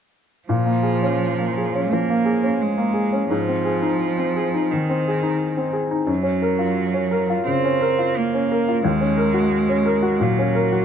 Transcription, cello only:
0.48 F3
1.91 A#3
2.61 G#3
3.30 F3
4.70 D#3
6.09 F#3
7.46 C4
8.18 A#3
8.84 G#3
10.21 F#3

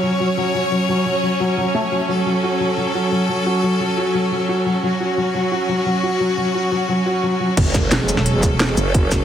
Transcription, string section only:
Already playing: F#3 C#4 C#5
2.09 A4
4.83 F#4
7.57 F#3 C#4 A4

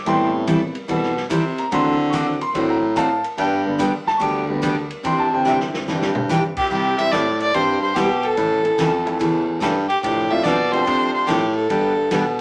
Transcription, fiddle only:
6.57 G4
6.71 G4
6.98 E5
7.12 D5
7.41 D5
7.55 C5
7.82 C5
7.95 G4
8.25 A4
9.88 G4
10.03 G4
10.30 E5
10.43 D5
10.72 C5
11.14 C5
11.27 G4
11.55 A4

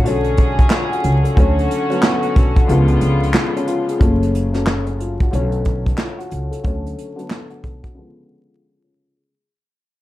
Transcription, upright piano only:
Already playing: F#4
0.04 D3 F#3 A3
0.08 C#4
0.71 F4
0.91 F#4
1.24 A4
1.36 D3 F#3 A3 C#4
1.89 D3 F#3 A3
1.93 B3
2.23 F#4
2.37 A4
2.56 F#4
2.68 C#2 D3 F3 G#3 B3
3.56 C#4
3.67 F4
3.89 G#4
3.98 C#3 F#3 A3 C#4
4.52 C#3 F#3 A3
4.56 C#4
4.87 C#4
4.99 F4
5.22 F#4
5.31 D3 F#3 A3
5.35 C#4
5.98 F4
6.19 F#4
6.51 A4
6.63 D3 F#3 A3
6.67 C#4
7.16 D3 F#3 A3 B3
7.50 F#4
7.64 A4
7.83 F#4
7.95 C#2 D3 F3 G#3
7.99 B3
8.84 C#4
9.16 G#4

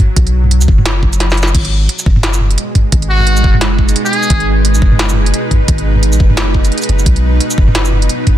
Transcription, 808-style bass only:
0.17 B1
0.61 C#2
0.68 F#1
1.03 F#1
1.55 G#1
2.06 F#1
2.92 G#1
3.37 A#1
3.44 F#1
4.30 G#1
4.75 A#1
4.82 F#1
5.68 G#1
6.13 A#1
6.20 F#1
6.89 F#1
7.06 B1
7.58 F#1

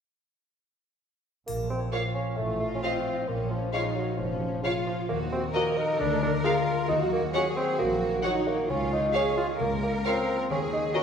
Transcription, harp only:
1.47 A#2
1.63 F3
1.79 C#5
1.93 F5
2.08 F4
2.22 C#5
2.38 A2
2.53 F3
2.68 D#5
2.83 F5
2.98 F4
3.13 D#5
3.28 A#2
3.43 F3
3.58 C#5
3.73 F5
3.88 F4
4.03 C#5
4.18 A#3
4.33 F3
4.48 C#5
4.63 F5
4.79 F4
4.93 C#5
5.10 D#3
5.25 D#4
5.39 F#4
5.55 A#5
5.70 D#5
5.85 F#4
6.00 D3
6.15 G#3
6.29 A#4
6.44 F5
6.60 G#4
6.74 A#4
6.89 D#3
7.04 F#3
7.19 C#5
7.34 F#5
7.49 F#4
7.64 C#5
7.78 D#4
7.94 F#3
8.08 C#5
8.24 F#5
8.39 F#4
8.54 C#5
8.70 C#3
8.84 G#3
8.98 C#5
9.14 F5
9.29 G#4
9.45 C#5
9.59 C#3
9.74 A#3
9.89 F5
10.05 A#4
10.20 F5
10.35 F4
10.50 D#3
10.64 A#3
10.79 D#5
10.94 F#5

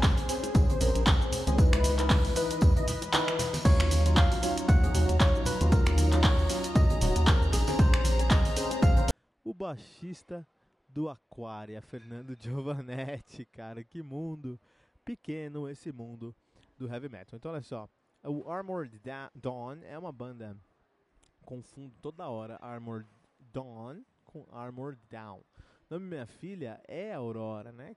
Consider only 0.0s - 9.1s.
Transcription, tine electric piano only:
3.65 C#5
4.17 F5
4.68 F#5
5.20 C#5
5.46 B4
5.72 A#4
6.24 C#5
6.75 D#5
7.27 A#4
7.53 G#4
7.79 C5
8.31 D#5
8.82 F5

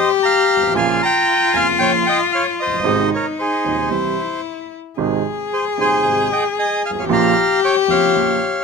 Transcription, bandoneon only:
0.00 C5
0.23 F5 A#5
0.76 F5 G#5
1.03 G5 A#5
1.54 F5 G#5
1.79 C#5 G5
2.07 D#5 G5
2.32 C#5 F5
2.60 C5 D#5
3.14 A#4 C#5
3.39 G#4 C5
5.53 G#4 C5
5.80 G#4 C5
6.32 D#5 G5
6.59 D#5 G#5
6.85 F5 G#5
6.99 C#5 F5
7.13 F5 A#5
7.64 C#5 G5
7.90 C#5 F5

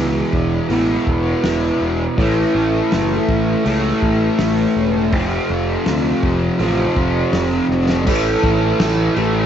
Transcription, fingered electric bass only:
Already playing: C#2
0.33 E1
0.70 A1
1.07 E1
1.44 E1
1.81 E1
2.18 A1
2.55 A1
2.92 F#1
3.28 A1
3.66 C#2
4.02 A1
4.39 A1
4.76 E1
5.13 F1
5.50 F1
5.87 D2
6.23 F1
6.59 A1
6.96 F1
7.33 F1
7.69 F1
8.07 A1
8.43 A1
8.80 A1
9.17 A1

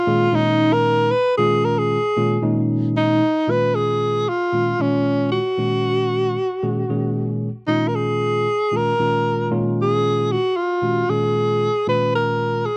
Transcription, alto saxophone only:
Already playing: F4
0.35 D#4
0.73 A#4
1.11 B4
1.38 G#4
1.65 A#4
1.79 G#4
2.97 D#4
3.51 B4
3.75 G#4
4.29 F4
4.82 C#4
5.32 F#4
7.67 D#4
7.88 A#4
7.95 G#4
8.77 A#4
9.82 G#4
10.32 F#4
10.57 F4
11.10 G#4
11.88 B4
12.16 A#4
12.66 G#4

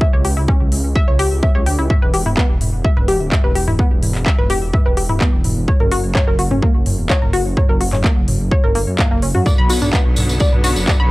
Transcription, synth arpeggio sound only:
0.01 E5
0.13 C#5
0.25 G4
0.37 E4
0.48 C#4
0.96 E5
1.08 C#5
1.19 G4
1.43 E5
1.55 C#5
1.66 G4
1.79 E4
1.90 E5
2.02 B4
2.14 G4
2.26 E4
2.37 B3
2.85 E5
2.97 B4
3.08 G4
3.32 E5
3.44 B4
3.55 G4
3.68 E4
3.79 B3
4.26 E5
4.38 B4
4.50 G4
4.74 E5
4.86 B4
4.97 G4
5.09 E4
5.21 B3
5.68 C#5
5.80 A#4
5.92 F#4
6.15 C#5
6.28 A#4
6.39 F#4
6.51 C#4
6.62 A#3
7.10 C#5
7.22 A#4
7.33 F#4
7.57 C#5
7.69 A#4
7.81 F#4
7.93 C#4
8.04 A#3
8.52 C#5
8.64 A#4
8.75 A#3
8.99 A#3
9.11 A#3
9.22 C#4
9.35 F#4
9.46 D5
9.58 B5
9.70 F#4
9.82 D4
9.93 B3
10.40 D5
10.53 B4
10.64 F#4
10.88 D5
11.00 B5

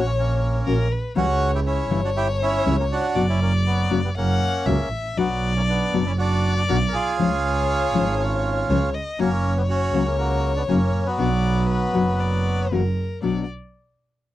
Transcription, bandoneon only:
0.06 A#3 C#4
0.18 A#3 C#4
1.17 C#4 F#4
1.55 E4 G4
1.67 C#4 E4
2.05 D4 F#4
2.17 E4 G4
2.43 C#4 E4
2.80 A#3 C#4
2.92 D4 F#4
3.29 C#4 E4
3.42 A#3 C#4
3.67 F#3 B3
4.04 G3 B3
4.17 A#3 C#4
5.18 F#3 B3
5.56 A#3 C#4
5.68 B3 D4
6.06 C#4 E4
6.18 D4 F#4
6.56 D4 F#4
6.68 F#4 A#4
6.88 A#4
6.93 F4 G#4
8.19 C#4 F4
9.20 A#3 C#4
9.57 G3 B3
9.69 C#4 F#4
10.05 A#3 C#4
10.18 F#3 A#3
10.56 B3 D4
10.68 A#3 C#4
11.06 F#3 B3

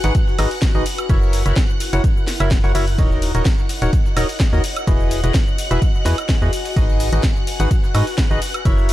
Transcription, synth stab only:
0.04 D#4 F#4 G#4 B4 F#5
0.39 D#4 F#4 G#4 B4 D#5
0.75 D#4 F#4 G#4 B4 D#5
1.09 E4 F#4 A#4 C#5 E5
1.46 E4 F#4 A#4 C#5 E5
1.93 E4 F#4 A#4 C#5 F#5
2.40 E4 F#4 A#4 C#5 E5
2.64 E4 F#4 A#4 C#5 F#5
2.75 E4 F#4 A#4 C#5 E5
2.99 D#4 F#4 A#4 C#5 D#5
3.35 D#4 F#4 A#4 C#5 D#5
3.82 D#4 F#4 A#4 C#5 F#5
4.17 D#4 F#4 A#4 C#5 D#5
4.53 D#4 F#4 A#4 C#5 D#5
4.87 E4 F#4 G#4 B4 D#5
5.24 E4 F#4 G#4 B4 D#5
5.71 E4 F#4 G#4 B4 E5
6.06 E4 F#4 G#4 B4 D#5
6.42 E4 F#4 G#4 B4 D#5
6.76 D#4 F#4 G#4 B4 D#5
7.13 D#4 F#4 G#4 B4 D#5
7.60 D#4 F#4 G#4 B4 F#5
7.95 D#4 F#4 G#4 B4 D#5
8.31 D#4 F#4 G#4 B4 D#5
8.65 E4 F#4 A#4 C#5 E5

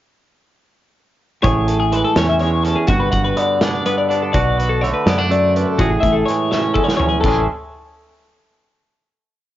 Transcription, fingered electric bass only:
1.44 A1
2.16 E2
2.88 G1
3.12 G1
4.34 B1
5.06 F#2
5.78 A1
6.03 A1
7.23 A1

